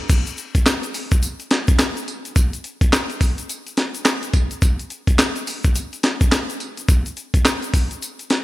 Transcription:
0.09 kick, closed hi-hat, crash, tambourine, shaker
0.27 closed hi-hat, shaker
0.38 closed hi-hat, shaker
0.55 kick, closed hi-hat, shaker
0.66 snare, clap, closed hi-hat, tambourine, shaker
0.83 closed hi-hat, shaker
0.94 open hi-hat, tambourine, shaker
1.11 kick, closed hi-hat, shaker
1.23 closed hi-hat, tambourine, shaker
1.40 closed hi-hat, shaker
1.51 snare, closed hi-hat, tambourine
1.68 kick, closed hi-hat, shaker
1.79 snare, clap, closed hi-hat, tambourine, shaker
1.97 closed hi-hat, shaker
2.08 closed hi-hat, tambourine
2.25 closed hi-hat, shaker
2.36 kick, closed hi-hat, tambourine, shaker
2.53 closed hi-hat, shaker
2.64 closed hi-hat, shaker
2.81 kick, closed hi-hat, shaker
2.93 snare, clap, closed hi-hat, tambourine, shaker
3.10 closed hi-hat, shaker
3.21 kick, open hi-hat, tambourine, shaker
3.38 closed hi-hat, shaker
3.49 closed hi-hat, tambourine, shaker
3.67 closed hi-hat, shaker
3.77 snare, closed hi-hat, tambourine
3.95 closed hi-hat, shaker
4.05 snare, clap, closed hi-hat, tambourine, shaker
4.23 closed hi-hat, shaker
4.33 kick, closed hi-hat, tambourine
4.51 closed hi-hat, shaker
4.62 kick, closed hi-hat, tambourine, shaker
4.79 closed hi-hat, shaker
4.90 closed hi-hat, shaker
5.07 kick, closed hi-hat, shaker
5.19 snare, clap, closed hi-hat, tambourine, shaker
5.36 closed hi-hat, shaker
5.47 open hi-hat, tambourine, shaker
5.64 kick, closed hi-hat, shaker
5.75 closed hi-hat, tambourine, shaker
5.93 closed hi-hat, shaker
6.03 snare, closed hi-hat, tambourine
6.21 kick, closed hi-hat, shaker
6.32 snare, clap, closed hi-hat, tambourine, shaker
6.50 closed hi-hat, shaker
6.60 closed hi-hat, tambourine
6.77 closed hi-hat, shaker
6.88 kick, closed hi-hat, tambourine, shaker
7.06 closed hi-hat, shaker
7.17 closed hi-hat, shaker
7.34 kick, closed hi-hat, shaker
7.45 snare, clap, closed hi-hat, tambourine, shaker
7.62 closed hi-hat, shaker
7.74 kick, open hi-hat, tambourine, shaker
7.91 closed hi-hat, shaker
8.02 closed hi-hat, tambourine, shaker
8.19 closed hi-hat, shaker
8.30 snare, closed hi-hat, tambourine

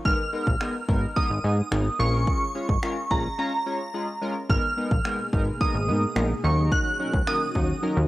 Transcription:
0.05 G#1 G#3 B3 D#4 A#4 F6, kick
0.33 G#3 B3 D#4 A#4
0.47 A#1, kick
0.60 G#3 B3 D#4 A#4, finger snap
0.88 G#1 G#3 B3 D#4 A#4, kick
1.16 G#3 B3 D#4 A#4 D#6, kick
1.30 G#1
1.44 G#2 G#3 B3 D#4 G#4
1.71 G#1 G#3 B3 D#4 A#4, finger snap
1.99 A#1 G#3 C#4 F4 A#4 C#6
2.27 kick
2.55 G#3 C#4 F4 C#5
2.69 G#1, kick
2.83 G#3 C#4 F4 A#4, finger snap
3.10 A#1 G#3 C#4 F4 G#4 A#5, kick
3.38 G#3 C#4 F4 C#5 A#5
3.66 G#3 C#4 F4 C#5
3.94 G#3 C#4 F4 G#4
4.21 G#3 C#4 F4 A#4
4.49 G#1 B2 G#3 A#3 B3 D#4 G#4 A#4 F6, kick
4.77 G#3 B3 D#4 A#4
4.91 A#1, kick
5.05 G#3 B3 D#4 A#4, finger snap
5.33 G#1 G#3 B3 D#4 A#4, kick
5.60 G#3 B3 D#4 A#4 D#6, kick
5.74 G#1
5.88 G#2 G#3 B3 D#4 A#4
6.16 A#1 G#3 B3 D#4 A#4, finger snap
6.44 D#2 D#3 F#3 C#4 D#4 F#4 A#4 C#6
6.72 F#6, kick
6.99 F#3 C#4 D#4 A#4
7.13 C#2, kick
7.27 F#3 C#4 D#4 A#4 D#6, finger snap
7.55 D#2 F#3 C#4 D#4 F#4, kick
7.82 F#3 C#4 D#4 A#4
7.97 D#2

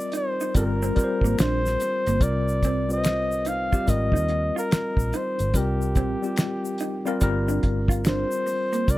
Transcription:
Already playing: G3 C4 F4 A#4 D5
0.00 shaker
0.12 D#4, closed hi-hat, shaker
0.16 C5
0.41 D#4, shaker
0.55 G1 G3 C4 F4 A#4, kick, closed hi-hat, shaker
0.83 C4, shaker
0.95 G3 C4 F4 A#4, muted fingered electric bass stroke, muted clean electric guitar stroke, kick, closed hi-hat, shaker
1.04 C5
1.21 G#1 A#3, kick, shaker
1.39 A#1 D4 C5, finger snap, snare, closed hi-hat, shaker
1.66 snare, shaker
1.80 muted clean electric guitar stroke, closed hi-hat, shaker
2.06 G1 A#3, closed hi-hat, shaker
2.20 C2 G3 C4 F4 A#4 D5, kick, closed hi-hat, shaker
2.48 shaker
2.63 C4, kick, closed hi-hat, shaker
2.89 G3 C4 F4 B4 D#5, shaker
2.97 C5
3.04 finger snap, muted clean electric guitar stroke, snare, closed hi-hat, shaker
3.32 shaker
3.45 D#4 F5, closed hi-hat, shaker
3.72 G3 C4 F4 G4, kick, shaker
3.86 G#1 G3 C4 F4 A#4 D#5, kick, closed hi-hat, shaker
4.12 D#2 D#4, kick
4.16 shaker
4.29 muted clean electric guitar stroke, closed hi-hat
4.56 F4 A#4, shaker
4.71 finger snap, muted fingered electric bass stroke, snare, closed hi-hat, shaker
4.97 A#1, kick, shaker
5.13 D#4 C5, closed hi-hat, shaker
5.39 G1, closed hi-hat, shaker
5.54 C2 G3 C4 F4 G4 A#4, kick, closed hi-hat, shaker
5.82 shaker
5.95 C4, kick, closed hi-hat, shaker
6.22 G3 C4 F4 G4, shaker
6.36 finger snap, muted clean electric guitar stroke, snare, closed hi-hat, shaker
6.65 shaker
6.78 D#4, closed hi-hat, shaker
7.05 G3 C4 F4 A#4, shaker
7.21 G1 G3 C4 F4 A#4, kick, closed hi-hat, shaker
7.48 D4, shaker
7.63 G1, muted clean electric guitar stroke, kick, closed hi-hat
7.88 F4, kick, closed hi-hat, shaker
8.05 D4 C5, finger snap, snare, closed hi-hat, shaker
8.31 shaker
8.46 muted clean electric guitar stroke, open hi-hat, shaker
8.73 A#3, closed hi-hat, shaker
8.88 C2 G3 C4 F4 A#4 D5, kick, closed hi-hat, shaker

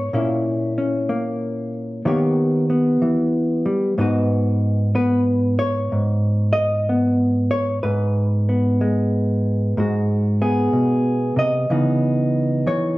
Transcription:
Already playing: G#2 A#4 C#5
0.13 A#2 A#3 C#4 E4
0.78 C#4
1.09 A#3
2.05 D#3 A#3 B3 G4 C#5
2.70 B3
3.02 E3
3.66 G3
3.98 G#2 B3 D#4 F#4 B4
4.95 B3 B4
5.59 C#5
5.92 G#2
6.53 D#5
6.89 B3
7.51 C#5
7.83 G#2 B4
8.49 B3
8.81 G#3
9.77 G#2 G#3 F#4
10.42 B3 G#4
10.73 B2
11.36 C3 D#5
11.70 C#3 E3 B3 D#4
12.67 E3 C#5

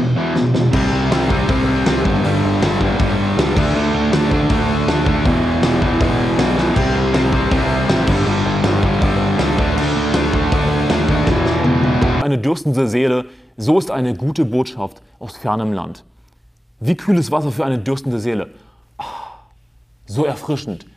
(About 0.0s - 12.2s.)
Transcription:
0.00 E2 B2
0.17 E2 B2 E3
0.36 E2 B2, snare
0.55 E2 B2, snare
0.73 C2 C3 G3 C4, kick, crash
0.92 C2
1.11 C2 C3 G3 C4, snare, open hi-hat
1.29 C3 G3 C4, kick
1.48 C2 C3 G3 C4, kick, open hi-hat
1.86 C2 C3 G3 C4, snare, open hi-hat
2.05 G1 G2 D3 G3, kick
2.24 G1 G2 D3 G3, open hi-hat
2.44 G1
2.62 G1 G2 D3 G3, snare, open hi-hat
2.81 G2 D3 G3, kick
3.00 G1 G2 D3 G3, kick, open hi-hat
3.36 C#2 G2 D3 G3, snare, open hi-hat
3.56 D2 D3 A3 D4, kick, crash
3.74 D2 D3 A3 D4
3.94 D2
4.11 D2 D3 A3 D4, snare, open hi-hat
4.31 D3 A3 D4, kick
4.49 D2 D3 A3 D4, kick, open hi-hat
4.87 D2 D3 A3 D4, snare, open hi-hat
5.06 D3 A3 D4, kick
5.25 E1 E2 B2 E3, kick, open hi-hat
5.43 E1
5.62 E1 E2 B2 E3, snare, open hi-hat
5.81 E2 B2 E3, kick
6.01 E1 E2 B2 E3, kick, open hi-hat
6.37 B1 E2 B2 E3, snare, open hi-hat
6.58 E2 B2 E3, snare
6.76 C2 C3 G3 C4, kick, crash
6.95 C2
7.13 C2 C3 G3 C4, snare, open hi-hat
7.33 C3 G3 C4, kick
7.51 C2 C3 G3 C4, kick, open hi-hat
7.89 A1 C3 G3 C4, snare, open hi-hat
8.07 G1 G2 D3 G3, kick, crash
8.27 G1 G2 D3 G3
8.45 G1
8.63 G1 G2 D3 G3, snare, open hi-hat
8.83 G2 D3 G3, kick
9.02 G1 G2 D3 G3, kick, open hi-hat
9.39 C#2 G2 D3 G3, snare, open hi-hat
9.58 D2 D3 A3 D4, kick
9.76 D2 D3 A3 D4, crash
9.96 D2
10.14 D2 D3 A3 D4, snare, open hi-hat
10.33 D3 A3 D4, kick
10.52 D2 D3 A3 D4, kick, open hi-hat
10.89 D#2 D3 A3 D4, snare, open hi-hat
11.09 D3 A3 D4, kick
11.26 E1 E2 B2, kick, snare
11.31 E3
11.45 E1, snare
11.64 E1 E2 B2 E3, high tom
11.83 E2 B2 E3, high tom
12.01 E1 E2 B2 E3, kick, mid tom

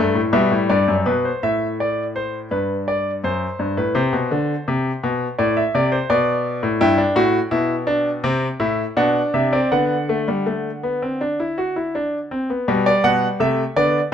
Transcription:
Already playing: G2 A3 G5
0.15 A2
0.33 B2 G3 E5
0.51 A2
0.69 G2 D5
0.88 F#2
1.06 B2 B4
1.25 C5
1.43 A2 E5
1.80 D5
2.16 C5
2.51 G2 B4
2.88 D5
3.24 F#2 C5
3.59 G2
3.77 A2 B4
3.95 C3 C5
4.13 B2
4.31 D3
4.68 C3
5.03 B2
5.39 A2 D5
5.57 E5
5.75 C3 D5
5.92 C5
6.10 B2 D5
6.63 A2
6.81 G2 E4 G5
6.98 D4
7.16 A2 F#4
7.51 B2 E4
7.87 D4
8.24 C3 C4
8.60 A2 E4
8.97 B2 D4 F#5
9.34 C3 E5
9.53 C4 D5
9.72 D3 B3 F#5
10.09 A3
10.28 G3
10.46 A3
10.83 B3
11.02 C4
11.21 D4
11.40 E4
11.58 F#4
11.76 E4
11.95 D4
12.31 C4
12.50 B3
12.68 B2 G3
12.86 D5
13.04 B2 F#5
13.40 C3 A3 E5
13.76 D3 B3 D5

